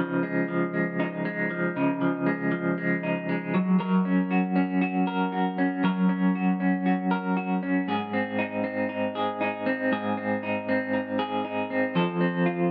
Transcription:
0, 0, Header, 1, 2, 480
1, 0, Start_track
1, 0, Key_signature, -5, "major"
1, 0, Tempo, 509771
1, 1653, Time_signature, 4, 2, 24, 8
1, 11961, End_track
2, 0, Start_track
2, 0, Title_t, "Clean electric guitar"
2, 0, Program_c, 0, 27
2, 0, Note_on_c, 0, 49, 67
2, 0, Note_on_c, 0, 53, 56
2, 0, Note_on_c, 0, 56, 51
2, 0, Note_on_c, 0, 63, 58
2, 213, Note_off_c, 0, 56, 0
2, 216, Note_on_c, 0, 56, 55
2, 443, Note_off_c, 0, 53, 0
2, 454, Note_on_c, 0, 53, 54
2, 688, Note_off_c, 0, 56, 0
2, 692, Note_on_c, 0, 56, 51
2, 927, Note_off_c, 0, 63, 0
2, 939, Note_on_c, 0, 63, 60
2, 1176, Note_off_c, 0, 56, 0
2, 1180, Note_on_c, 0, 56, 52
2, 1406, Note_off_c, 0, 53, 0
2, 1417, Note_on_c, 0, 53, 53
2, 1649, Note_off_c, 0, 49, 0
2, 1654, Note_off_c, 0, 63, 0
2, 1660, Note_on_c, 0, 49, 71
2, 1665, Note_on_c, 0, 63, 59
2, 1883, Note_off_c, 0, 53, 0
2, 1894, Note_on_c, 0, 53, 54
2, 2129, Note_off_c, 0, 56, 0
2, 2133, Note_on_c, 0, 56, 59
2, 2358, Note_off_c, 0, 53, 0
2, 2370, Note_on_c, 0, 53, 57
2, 2613, Note_off_c, 0, 56, 0
2, 2617, Note_on_c, 0, 56, 55
2, 2844, Note_off_c, 0, 63, 0
2, 2855, Note_on_c, 0, 63, 58
2, 3096, Note_off_c, 0, 56, 0
2, 3099, Note_on_c, 0, 56, 53
2, 3333, Note_off_c, 0, 49, 0
2, 3337, Note_on_c, 0, 54, 70
2, 3379, Note_off_c, 0, 53, 0
2, 3382, Note_off_c, 0, 63, 0
2, 3563, Note_off_c, 0, 54, 0
2, 3574, Note_on_c, 0, 54, 74
2, 3579, Note_on_c, 0, 70, 60
2, 3602, Note_off_c, 0, 56, 0
2, 3815, Note_on_c, 0, 61, 56
2, 4055, Note_on_c, 0, 66, 56
2, 4280, Note_off_c, 0, 61, 0
2, 4291, Note_on_c, 0, 61, 56
2, 4522, Note_off_c, 0, 66, 0
2, 4534, Note_on_c, 0, 66, 56
2, 4764, Note_off_c, 0, 70, 0
2, 4775, Note_on_c, 0, 70, 58
2, 5001, Note_off_c, 0, 66, 0
2, 5012, Note_on_c, 0, 66, 56
2, 5246, Note_off_c, 0, 61, 0
2, 5257, Note_on_c, 0, 61, 56
2, 5486, Note_off_c, 0, 54, 0
2, 5494, Note_off_c, 0, 70, 0
2, 5497, Note_on_c, 0, 54, 71
2, 5506, Note_on_c, 0, 70, 60
2, 5724, Note_off_c, 0, 61, 0
2, 5735, Note_on_c, 0, 61, 55
2, 5969, Note_off_c, 0, 66, 0
2, 5980, Note_on_c, 0, 66, 56
2, 6204, Note_off_c, 0, 61, 0
2, 6216, Note_on_c, 0, 61, 53
2, 6447, Note_off_c, 0, 66, 0
2, 6459, Note_on_c, 0, 66, 55
2, 6684, Note_off_c, 0, 70, 0
2, 6695, Note_on_c, 0, 70, 59
2, 6926, Note_off_c, 0, 66, 0
2, 6937, Note_on_c, 0, 66, 55
2, 7171, Note_off_c, 0, 61, 0
2, 7183, Note_on_c, 0, 61, 54
2, 7414, Note_off_c, 0, 70, 0
2, 7415, Note_off_c, 0, 54, 0
2, 7418, Note_on_c, 0, 44, 67
2, 7424, Note_on_c, 0, 68, 63
2, 7463, Note_off_c, 0, 66, 0
2, 7466, Note_off_c, 0, 61, 0
2, 7660, Note_on_c, 0, 60, 53
2, 7896, Note_on_c, 0, 63, 57
2, 8129, Note_off_c, 0, 60, 0
2, 8133, Note_on_c, 0, 60, 56
2, 8361, Note_off_c, 0, 63, 0
2, 8373, Note_on_c, 0, 63, 54
2, 8607, Note_off_c, 0, 68, 0
2, 8619, Note_on_c, 0, 68, 61
2, 8846, Note_off_c, 0, 63, 0
2, 8858, Note_on_c, 0, 63, 55
2, 9095, Note_off_c, 0, 60, 0
2, 9099, Note_on_c, 0, 60, 54
2, 9328, Note_off_c, 0, 44, 0
2, 9337, Note_off_c, 0, 68, 0
2, 9340, Note_on_c, 0, 44, 74
2, 9347, Note_on_c, 0, 68, 62
2, 9576, Note_off_c, 0, 60, 0
2, 9580, Note_on_c, 0, 60, 56
2, 9809, Note_off_c, 0, 63, 0
2, 9820, Note_on_c, 0, 63, 61
2, 10058, Note_off_c, 0, 60, 0
2, 10062, Note_on_c, 0, 60, 59
2, 10284, Note_off_c, 0, 63, 0
2, 10295, Note_on_c, 0, 63, 53
2, 10525, Note_off_c, 0, 68, 0
2, 10537, Note_on_c, 0, 68, 64
2, 10767, Note_off_c, 0, 63, 0
2, 10778, Note_on_c, 0, 63, 57
2, 11016, Note_off_c, 0, 60, 0
2, 11019, Note_on_c, 0, 60, 58
2, 11254, Note_on_c, 0, 53, 74
2, 11257, Note_off_c, 0, 68, 0
2, 11259, Note_off_c, 0, 44, 0
2, 11262, Note_on_c, 0, 69, 61
2, 11305, Note_off_c, 0, 63, 0
2, 11491, Note_off_c, 0, 60, 0
2, 11495, Note_on_c, 0, 60, 54
2, 11732, Note_on_c, 0, 65, 58
2, 11961, Note_off_c, 0, 53, 0
2, 11961, Note_off_c, 0, 60, 0
2, 11961, Note_off_c, 0, 65, 0
2, 11961, Note_off_c, 0, 69, 0
2, 11961, End_track
0, 0, End_of_file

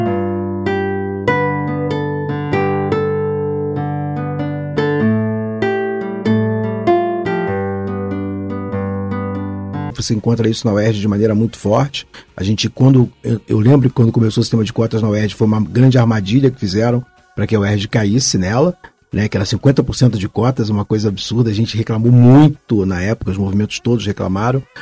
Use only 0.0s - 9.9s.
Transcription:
0, 0, Header, 1, 2, 480
1, 0, Start_track
1, 0, Tempo, 619835
1, 34, Time_signature, 4, 2, 24, 8
1, 7669, End_track
2, 0, Start_track
2, 0, Title_t, "Nylon-string guitar"
2, 0, Program_c, 0, 24
2, 0, Note_on_c, 0, 55, 40
2, 0, Note_on_c, 0, 65, 69
2, 43, Note_on_c, 0, 43, 63
2, 513, Note_on_c, 0, 67, 83
2, 985, Note_off_c, 0, 67, 0
2, 988, Note_on_c, 0, 50, 55
2, 988, Note_on_c, 0, 71, 93
2, 993, Note_off_c, 0, 65, 0
2, 1293, Note_off_c, 0, 55, 0
2, 1296, Note_on_c, 0, 59, 43
2, 1471, Note_off_c, 0, 71, 0
2, 1475, Note_on_c, 0, 69, 90
2, 1763, Note_off_c, 0, 50, 0
2, 1773, Note_on_c, 0, 50, 61
2, 1935, Note_off_c, 0, 59, 0
2, 1939, Note_off_c, 0, 43, 0
2, 1948, Note_on_c, 0, 43, 61
2, 1955, Note_off_c, 0, 69, 0
2, 1959, Note_on_c, 0, 67, 82
2, 2256, Note_off_c, 0, 67, 0
2, 2259, Note_on_c, 0, 69, 81
2, 2903, Note_off_c, 0, 50, 0
2, 2912, Note_on_c, 0, 50, 56
2, 3224, Note_on_c, 0, 59, 42
2, 3401, Note_on_c, 0, 62, 42
2, 3681, Note_off_c, 0, 50, 0
2, 3690, Note_on_c, 0, 50, 61
2, 3691, Note_off_c, 0, 69, 0
2, 3700, Note_on_c, 0, 69, 95
2, 3852, Note_off_c, 0, 43, 0
2, 3858, Note_off_c, 0, 62, 0
2, 3859, Note_off_c, 0, 59, 0
2, 3870, Note_on_c, 0, 45, 64
2, 3873, Note_off_c, 0, 50, 0
2, 4349, Note_off_c, 0, 69, 0
2, 4352, Note_on_c, 0, 67, 84
2, 4654, Note_on_c, 0, 55, 46
2, 4829, Note_off_c, 0, 45, 0
2, 4835, Note_off_c, 0, 67, 0
2, 4838, Note_on_c, 0, 45, 58
2, 4843, Note_on_c, 0, 69, 91
2, 5135, Note_off_c, 0, 55, 0
2, 5138, Note_on_c, 0, 55, 42
2, 5316, Note_off_c, 0, 69, 0
2, 5320, Note_on_c, 0, 65, 78
2, 5614, Note_on_c, 0, 53, 64
2, 5619, Note_off_c, 0, 65, 0
2, 5622, Note_on_c, 0, 67, 81
2, 5774, Note_off_c, 0, 53, 0
2, 5787, Note_on_c, 0, 43, 67
2, 5797, Note_off_c, 0, 45, 0
2, 6093, Note_off_c, 0, 55, 0
2, 6096, Note_on_c, 0, 59, 46
2, 6280, Note_on_c, 0, 62, 44
2, 6571, Note_off_c, 0, 59, 0
2, 6580, Note_on_c, 0, 59, 43
2, 6745, Note_off_c, 0, 43, 0
2, 6754, Note_on_c, 0, 43, 57
2, 7047, Note_off_c, 0, 59, 0
2, 7056, Note_on_c, 0, 59, 42
2, 7229, Note_off_c, 0, 62, 0
2, 7239, Note_on_c, 0, 62, 38
2, 7538, Note_on_c, 0, 50, 55
2, 7669, Note_off_c, 0, 43, 0
2, 7669, Note_off_c, 0, 50, 0
2, 7669, Note_off_c, 0, 59, 0
2, 7669, Note_off_c, 0, 62, 0
2, 7669, Note_off_c, 0, 67, 0
2, 7669, End_track
0, 0, End_of_file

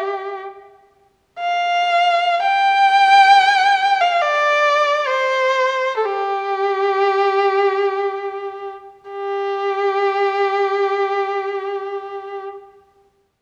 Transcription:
0, 0, Header, 1, 2, 480
1, 0, Start_track
1, 0, Tempo, 500000
1, 12876, End_track
2, 0, Start_track
2, 0, Title_t, "Erhu"
2, 0, Program_c, 0, 110
2, 0, Note_on_c, 0, 67, 77
2, 374, Note_off_c, 0, 67, 0
2, 1340, Note_on_c, 0, 77, 76
2, 2283, Note_off_c, 0, 77, 0
2, 2329, Note_on_c, 0, 79, 93
2, 3853, Note_on_c, 0, 77, 69
2, 3867, Note_off_c, 0, 79, 0
2, 4051, Note_on_c, 0, 74, 76
2, 4065, Note_off_c, 0, 77, 0
2, 4874, Note_on_c, 0, 72, 72
2, 4889, Note_off_c, 0, 74, 0
2, 5726, Note_off_c, 0, 72, 0
2, 5732, Note_on_c, 0, 69, 35
2, 5811, Note_on_c, 0, 67, 64
2, 5825, Note_off_c, 0, 69, 0
2, 8365, Note_off_c, 0, 67, 0
2, 8743, Note_on_c, 0, 67, 55
2, 11929, Note_off_c, 0, 67, 0
2, 12876, End_track
0, 0, End_of_file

